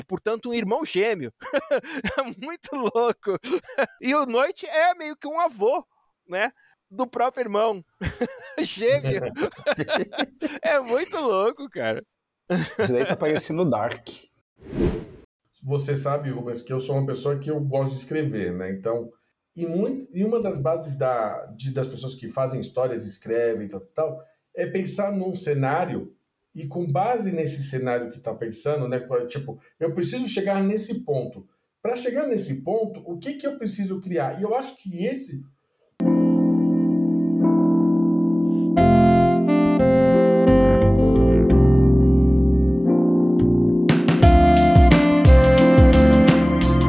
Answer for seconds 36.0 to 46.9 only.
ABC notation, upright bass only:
X:1
M:4/4
L:1/16
Q:"Swing 16ths" 1/4=88
K:Dm
V:1 name="Upright bass" clef=bass
z16 | F,,,3 z3 E,,,2 z2 G,,,2 G,,,2 B,,,2 | C,,6- C,, z4 B,,,2 z3 | D,,3 z3 C,,2 z2 D,,2 D,,2 C,,2 |]